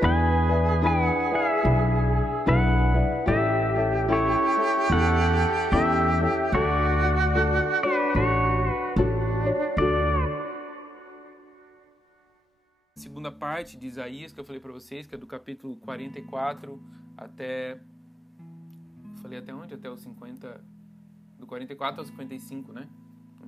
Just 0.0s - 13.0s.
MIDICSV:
0, 0, Header, 1, 5, 480
1, 0, Start_track
1, 0, Key_signature, 2, "major"
1, 0, Tempo, 811908
1, 21, Time_signature, 4, 2, 24, 8
1, 7661, End_track
2, 0, Start_track
2, 0, Title_t, "Pedal steel guitar"
2, 0, Program_c, 0, 26
2, 25, Note_on_c, 0, 71, 76
2, 31, Note_on_c, 0, 80, 107
2, 480, Note_off_c, 0, 71, 0
2, 507, Note_on_c, 0, 71, 75
2, 513, Note_on_c, 0, 79, 103
2, 521, Note_off_c, 0, 80, 0
2, 625, Note_off_c, 0, 79, 0
2, 625, Note_on_c, 0, 78, 103
2, 773, Note_off_c, 0, 71, 0
2, 796, Note_on_c, 0, 68, 75
2, 797, Note_off_c, 0, 78, 0
2, 800, Note_on_c, 0, 76, 98
2, 1442, Note_off_c, 0, 68, 0
2, 1468, Note_off_c, 0, 76, 0
2, 1468, Note_on_c, 0, 71, 75
2, 1471, Note_on_c, 0, 78, 102
2, 1922, Note_off_c, 0, 71, 0
2, 1937, Note_off_c, 0, 78, 0
2, 1939, Note_on_c, 0, 76, 89
2, 1942, Note_on_c, 0, 67, 76
2, 2399, Note_off_c, 0, 67, 0
2, 2436, Note_off_c, 0, 76, 0
2, 2437, Note_on_c, 0, 64, 70
2, 2438, Note_on_c, 0, 73, 91
2, 2887, Note_off_c, 0, 64, 0
2, 2911, Note_on_c, 0, 78, 102
2, 2917, Note_on_c, 0, 69, 77
2, 2924, Note_off_c, 0, 73, 0
2, 3367, Note_off_c, 0, 69, 0
2, 3383, Note_on_c, 0, 67, 74
2, 3386, Note_on_c, 0, 76, 90
2, 3402, Note_off_c, 0, 78, 0
2, 3840, Note_off_c, 0, 67, 0
2, 3867, Note_off_c, 0, 76, 0
2, 3870, Note_on_c, 0, 74, 94
2, 3872, Note_on_c, 0, 66, 77
2, 4613, Note_off_c, 0, 66, 0
2, 4629, Note_off_c, 0, 74, 0
2, 4631, Note_on_c, 0, 71, 80
2, 4638, Note_on_c, 0, 62, 62
2, 4813, Note_off_c, 0, 62, 0
2, 4823, Note_off_c, 0, 71, 0
2, 4825, Note_on_c, 0, 73, 80
2, 4833, Note_on_c, 0, 66, 59
2, 5156, Note_off_c, 0, 73, 0
2, 5156, Note_on_c, 0, 71, 80
2, 5280, Note_off_c, 0, 71, 0
2, 5284, Note_off_c, 0, 66, 0
2, 5784, Note_on_c, 0, 74, 80
2, 6051, Note_off_c, 0, 74, 0
2, 7661, End_track
3, 0, Start_track
3, 0, Title_t, "Flute"
3, 0, Program_c, 1, 73
3, 15, Note_on_c, 1, 68, 123
3, 1780, Note_off_c, 1, 68, 0
3, 1941, Note_on_c, 1, 67, 124
3, 3860, Note_on_c, 1, 66, 119
3, 3869, Note_off_c, 1, 67, 0
3, 5142, Note_off_c, 1, 66, 0
3, 5310, Note_on_c, 1, 62, 75
3, 5763, Note_off_c, 1, 62, 0
3, 5785, Note_on_c, 1, 66, 84
3, 6052, Note_off_c, 1, 66, 0
3, 7661, End_track
4, 0, Start_track
4, 0, Title_t, "Ukulele"
4, 0, Program_c, 2, 24
4, 3, Note_on_c, 2, 68, 66
4, 4, Note_on_c, 2, 62, 70
4, 8, Note_on_c, 2, 64, 77
4, 10, Note_on_c, 2, 71, 84
4, 284, Note_off_c, 2, 71, 0
4, 291, Note_on_c, 2, 71, 52
4, 293, Note_off_c, 2, 64, 0
4, 300, Note_off_c, 2, 62, 0
4, 300, Note_on_c, 2, 64, 51
4, 301, Note_off_c, 2, 68, 0
4, 307, Note_on_c, 2, 62, 42
4, 480, Note_off_c, 2, 62, 0
4, 483, Note_on_c, 2, 68, 85
4, 485, Note_off_c, 2, 64, 0
4, 486, Note_off_c, 2, 71, 0
4, 487, Note_on_c, 2, 62, 81
4, 492, Note_on_c, 2, 64, 89
4, 494, Note_on_c, 2, 71, 93
4, 771, Note_off_c, 2, 71, 0
4, 776, Note_off_c, 2, 64, 0
4, 778, Note_on_c, 2, 71, 56
4, 781, Note_off_c, 2, 68, 0
4, 783, Note_off_c, 2, 62, 0
4, 783, Note_on_c, 2, 64, 51
4, 790, Note_on_c, 2, 62, 45
4, 963, Note_off_c, 2, 62, 0
4, 965, Note_on_c, 2, 68, 58
4, 966, Note_off_c, 2, 64, 0
4, 970, Note_on_c, 2, 62, 62
4, 971, Note_off_c, 2, 71, 0
4, 973, Note_on_c, 2, 64, 60
4, 978, Note_on_c, 2, 71, 69
4, 1447, Note_off_c, 2, 68, 0
4, 1451, Note_off_c, 2, 62, 0
4, 1454, Note_on_c, 2, 68, 74
4, 1456, Note_off_c, 2, 71, 0
4, 1458, Note_off_c, 2, 64, 0
4, 1458, Note_on_c, 2, 62, 82
4, 1461, Note_on_c, 2, 64, 82
4, 1463, Note_on_c, 2, 71, 88
4, 1732, Note_off_c, 2, 71, 0
4, 1734, Note_off_c, 2, 64, 0
4, 1739, Note_on_c, 2, 71, 55
4, 1741, Note_off_c, 2, 62, 0
4, 1741, Note_on_c, 2, 64, 49
4, 1747, Note_off_c, 2, 68, 0
4, 1748, Note_on_c, 2, 62, 41
4, 1926, Note_on_c, 2, 67, 81
4, 1928, Note_off_c, 2, 62, 0
4, 1929, Note_off_c, 2, 64, 0
4, 1931, Note_on_c, 2, 61, 69
4, 1936, Note_off_c, 2, 71, 0
4, 1936, Note_on_c, 2, 64, 78
4, 1939, Note_on_c, 2, 69, 76
4, 2215, Note_off_c, 2, 69, 0
4, 2222, Note_on_c, 2, 69, 57
4, 2223, Note_off_c, 2, 67, 0
4, 2225, Note_off_c, 2, 61, 0
4, 2225, Note_off_c, 2, 64, 0
4, 2232, Note_on_c, 2, 64, 52
4, 2234, Note_on_c, 2, 61, 49
4, 2407, Note_off_c, 2, 61, 0
4, 2411, Note_off_c, 2, 64, 0
4, 2413, Note_off_c, 2, 69, 0
4, 2414, Note_on_c, 2, 61, 82
4, 2415, Note_on_c, 2, 67, 83
4, 2419, Note_on_c, 2, 64, 89
4, 2420, Note_on_c, 2, 69, 91
4, 2695, Note_off_c, 2, 69, 0
4, 2700, Note_off_c, 2, 64, 0
4, 2702, Note_on_c, 2, 69, 54
4, 2707, Note_off_c, 2, 61, 0
4, 2707, Note_on_c, 2, 64, 54
4, 2708, Note_off_c, 2, 67, 0
4, 2715, Note_on_c, 2, 61, 45
4, 2887, Note_off_c, 2, 61, 0
4, 2891, Note_off_c, 2, 64, 0
4, 2891, Note_on_c, 2, 67, 60
4, 2894, Note_on_c, 2, 61, 65
4, 2896, Note_off_c, 2, 69, 0
4, 2898, Note_on_c, 2, 64, 65
4, 2903, Note_on_c, 2, 69, 59
4, 3378, Note_off_c, 2, 67, 0
4, 3381, Note_off_c, 2, 64, 0
4, 3384, Note_on_c, 2, 67, 78
4, 3387, Note_off_c, 2, 61, 0
4, 3388, Note_on_c, 2, 64, 83
4, 3389, Note_on_c, 2, 61, 86
4, 3392, Note_off_c, 2, 69, 0
4, 3395, Note_on_c, 2, 69, 85
4, 3659, Note_off_c, 2, 69, 0
4, 3666, Note_on_c, 2, 69, 57
4, 3670, Note_off_c, 2, 64, 0
4, 3672, Note_off_c, 2, 61, 0
4, 3672, Note_off_c, 2, 67, 0
4, 3677, Note_on_c, 2, 64, 47
4, 3679, Note_on_c, 2, 61, 47
4, 3861, Note_off_c, 2, 69, 0
4, 3866, Note_off_c, 2, 64, 0
4, 3867, Note_off_c, 2, 61, 0
4, 3868, Note_on_c, 2, 69, 76
4, 3871, Note_on_c, 2, 62, 72
4, 3873, Note_on_c, 2, 66, 83
4, 4152, Note_off_c, 2, 66, 0
4, 4154, Note_off_c, 2, 69, 0
4, 4155, Note_off_c, 2, 62, 0
4, 4160, Note_on_c, 2, 66, 53
4, 4165, Note_on_c, 2, 62, 46
4, 4340, Note_off_c, 2, 62, 0
4, 4346, Note_off_c, 2, 66, 0
4, 4346, Note_on_c, 2, 69, 86
4, 4347, Note_on_c, 2, 62, 82
4, 4353, Note_on_c, 2, 66, 78
4, 4627, Note_off_c, 2, 69, 0
4, 4629, Note_on_c, 2, 73, 53
4, 4633, Note_off_c, 2, 62, 0
4, 4634, Note_off_c, 2, 66, 0
4, 4641, Note_on_c, 2, 66, 48
4, 4644, Note_on_c, 2, 62, 44
4, 4818, Note_off_c, 2, 62, 0
4, 4822, Note_off_c, 2, 73, 0
4, 4824, Note_off_c, 2, 66, 0
4, 4824, Note_on_c, 2, 69, 62
4, 4825, Note_on_c, 2, 62, 66
4, 4831, Note_on_c, 2, 66, 58
4, 4832, Note_on_c, 2, 73, 63
4, 5304, Note_off_c, 2, 69, 0
4, 5306, Note_on_c, 2, 69, 69
4, 5309, Note_off_c, 2, 66, 0
4, 5311, Note_off_c, 2, 62, 0
4, 5311, Note_on_c, 2, 66, 78
4, 5314, Note_off_c, 2, 73, 0
4, 5314, Note_on_c, 2, 62, 87
4, 5316, Note_on_c, 2, 73, 85
4, 5588, Note_off_c, 2, 73, 0
4, 5593, Note_off_c, 2, 66, 0
4, 5593, Note_off_c, 2, 69, 0
4, 5595, Note_on_c, 2, 73, 55
4, 5597, Note_off_c, 2, 62, 0
4, 5601, Note_on_c, 2, 66, 56
4, 5608, Note_on_c, 2, 62, 49
4, 5785, Note_off_c, 2, 73, 0
4, 5787, Note_off_c, 2, 62, 0
4, 5787, Note_off_c, 2, 66, 0
4, 5788, Note_on_c, 2, 69, 75
4, 5794, Note_on_c, 2, 62, 80
4, 5798, Note_on_c, 2, 66, 84
4, 6016, Note_off_c, 2, 69, 0
4, 6019, Note_off_c, 2, 62, 0
4, 6021, Note_off_c, 2, 66, 0
4, 7661, End_track
5, 0, Start_track
5, 0, Title_t, "Upright bass"
5, 0, Program_c, 3, 32
5, 14, Note_on_c, 3, 40, 91
5, 641, Note_off_c, 3, 40, 0
5, 974, Note_on_c, 3, 35, 89
5, 1289, Note_off_c, 3, 35, 0
5, 1460, Note_on_c, 3, 35, 91
5, 1773, Note_off_c, 3, 35, 0
5, 1936, Note_on_c, 3, 33, 92
5, 2562, Note_off_c, 3, 33, 0
5, 2895, Note_on_c, 3, 40, 88
5, 3210, Note_off_c, 3, 40, 0
5, 3381, Note_on_c, 3, 40, 92
5, 3694, Note_off_c, 3, 40, 0
5, 3857, Note_on_c, 3, 38, 93
5, 4483, Note_off_c, 3, 38, 0
5, 4817, Note_on_c, 3, 33, 84
5, 5131, Note_off_c, 3, 33, 0
5, 5300, Note_on_c, 3, 33, 93
5, 5612, Note_off_c, 3, 33, 0
5, 5775, Note_on_c, 3, 38, 89
5, 6047, Note_off_c, 3, 38, 0
5, 7661, End_track
0, 0, End_of_file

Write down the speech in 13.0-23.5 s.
segunda parte de Isaías que eu falei para vocês, que é do capítulo 44 até. Falei até onde? Até os 50. Do 44 ao 55, né? Não